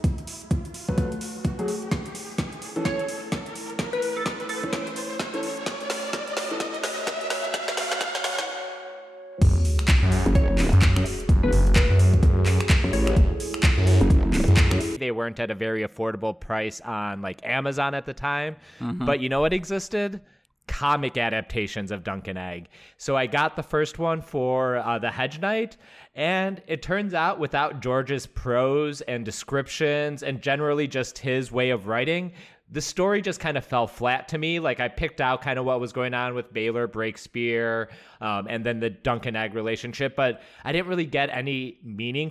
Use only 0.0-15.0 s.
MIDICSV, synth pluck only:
0, 0, Header, 1, 2, 480
1, 0, Start_track
1, 0, Key_signature, 3, "minor"
1, 0, Tempo, 468750
1, 42, Time_signature, 4, 2, 24, 8
1, 15325, End_track
2, 0, Start_track
2, 0, Title_t, "Synth pluck"
2, 0, Program_c, 0, 84
2, 2920, Note_on_c, 0, 73, 96
2, 3092, Note_off_c, 0, 73, 0
2, 4025, Note_on_c, 0, 71, 93
2, 4266, Note_on_c, 0, 69, 95
2, 4342, Note_off_c, 0, 71, 0
2, 4399, Note_off_c, 0, 69, 0
2, 4601, Note_on_c, 0, 69, 94
2, 4987, Note_off_c, 0, 69, 0
2, 10602, Note_on_c, 0, 73, 91
2, 10772, Note_off_c, 0, 73, 0
2, 11708, Note_on_c, 0, 71, 88
2, 12023, Note_off_c, 0, 71, 0
2, 12042, Note_on_c, 0, 71, 87
2, 12213, Note_off_c, 0, 71, 0
2, 13242, Note_on_c, 0, 73, 95
2, 13628, Note_off_c, 0, 73, 0
2, 15325, End_track
0, 0, End_of_file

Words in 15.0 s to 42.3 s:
They weren't at a very affordable price on like Amazon at the time. Mm-hmm. But you know what existed? Comic adaptations of Dunk and Egg. So I got the first one for uh, the Hedge Knight, and it turns out without George's prose and descriptions and generally just his way of writing, the story just kind of fell flat to me. Like I picked out kind of what was going on with Baelor, Breakspear, um, and then the Duncan and Egg relationship, but I didn't really get any meaning